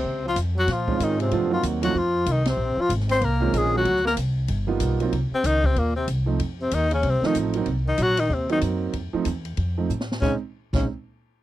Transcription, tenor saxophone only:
X:1
M:4/4
L:1/8
Q:"Swing" 1/4=189
K:Bbm
V:1 name="Tenor saxophone"
C F z G F2 E C- | C F z G F2 E C- | C F z c B2 A G- | G ^A z6 |
z C E C B, C z2 | z C E D C E z2 | z E G E C E z2 | z8 |
D z2 D z4 |]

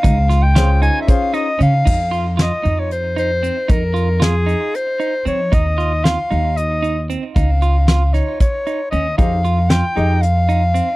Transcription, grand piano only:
X:1
M:7/8
L:1/8
Q:1/4=115
K:Fm
V:1 name="Grand piano"
z2 [DFAc]2 [DFAc] z2 | z6 z | z6 z | z6 z |
z6 z | [EGAc] z2 [EGAe] z3 |]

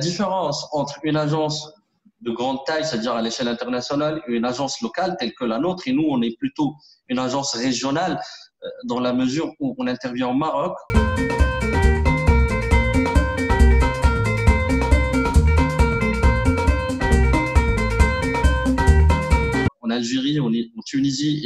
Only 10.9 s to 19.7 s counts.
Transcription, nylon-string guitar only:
X:1
M:4/4
L:1/8
Q:"Swing 16ths" 1/4=137
K:Bb
V:1 name="Nylon-string guitar"
A, C z A, B, C B, A, | B, C D C B, C B, A, | A, C D C B, C B, A, | B, C D C B, E B, A, |
A, C D C B, G, B, A, |]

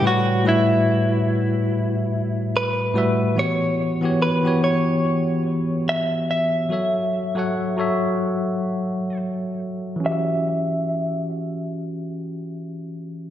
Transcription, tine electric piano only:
X:1
M:4/4
L:1/16
Q:"Swing 16ths" 1/4=72
K:Edor
V:1 name="Tine electric piano"
[A,,G,FBc] z [A,,G,FBe]4- [A,,G,FBe] z6 z [A,,G,FBe] z | [E,B,FGc]2 z [E,B,FGc] z [E,B,FGc]4- [E,B,FGc] z6 | [F,FAce]2 z [F,FAcf] z [F,FAce]4- [F,FAce] z6 | [E,CFGe]16 |]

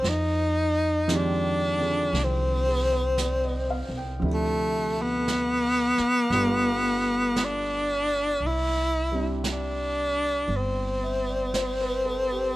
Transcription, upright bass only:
X:1
M:4/4
L:1/8
Q:"Swing" 1/4=57
K:C
V:1 name="Upright bass" clef=bass
F,,4 C,,3 C,, | D,,3 z G,,,4 | C,,4 G,,,4 |]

